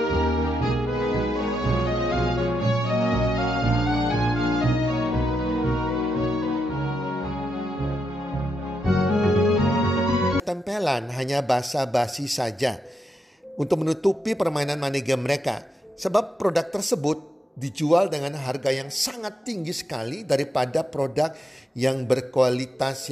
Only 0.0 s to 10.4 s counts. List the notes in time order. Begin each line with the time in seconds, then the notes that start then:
Already playing: D#3 A#3 G4 A#4
0.12 D#2 C#4
0.38 D#3 A#3 G4
0.61 B1 B2 G#3 B3 G#4
0.87 D#3 G#3 D#4 G#4 B4
1.12 B1 B2
1.36 D#3 G#3 D#4 G#4 C#5
1.61 B1 B2 F3 G#3 C#4 F4 G#4
1.86 F3 G#3 C#4 G#4 D#5
2.12 B1 B2 F5
2.36 F3 G#3 C#4 G#4 C#5
2.61 A#1 A#2 F#3 C#4 C#5
2.86 F#3 A#3 C#4 F#4 D#5
3.12 A#1 A#2
3.37 F#3 A#3 C#4 F#4 F5
3.61 A#1 A#2 F3 G#3 A#3 D4 G#4
3.87 F3 A#3 D4 G#4 F#5
4.11 A#1 A#2 F4 G#5
4.36 F3 A#3 D4 G#4 F5
4.61 B1 B2 F#3 D#4 D#5
4.87 D#3 A#3 D#4 F#4 C#5
5.12 B1 B2 B4
5.38 D#3 A#3 D#4 F#4
5.63 B1 B2 F#4 A#4
5.89 D#3 A#3 D#4 F#4 B4
6.15 B1 B2 D#4 C#5
6.42 D#3 A#3 D#4 F#4 B4
6.68 C#2 C#3 F#3 G#3 C#4 F#4 A#4
6.98 F#3 G#3 C#4 F#4
7.24 C#2 C#3 G#4
7.52 F#3 G#3 C#4 F#4
7.78 C#2 C#3 F3 G#3 C#4 G#4
8.05 F3 G#3 C#4 G#4
8.32 C#2 C#3
8.58 F3 G#3 C#4 G#4
8.84 F#1 F#2 F#3 F#4 A#4 C#5 F#5
9.09 G#3 G#4 G#5
9.22 F#2 F#4
9.34 F#1 F#2 C#4 G#4
9.47 F#2 A#3
9.58 F#1 F#2 A#3 F#4 A#4 A#5
9.72 F#2 C#4
9.83 F#1 F#2 F#4
9.96 F#2 C#4
10.07 F#1 F#2 A#3 B3 B4 B5
10.20 F#2 F#4
10.31 F#1 F#2 C#4 A#4 C#5 C#6